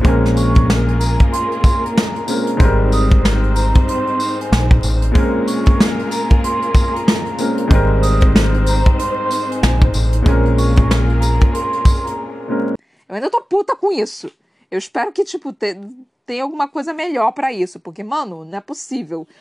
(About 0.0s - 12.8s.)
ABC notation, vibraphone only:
X:1
M:4/4
L:1/16
Q:"Swing 16ths" 1/4=94
K:Bbdor
V:1 name="Vibraphone"
z2 d'2 z2 b z c'3 b4- b | z2 e'2 z2 b z c'3 a2 z3 | z2 d'2 z2 b z c'3 b4- b | z2 e'2 z2 b z c'3 a2 z3 |
z2 d'2 z2 b z c'3 b z4 |]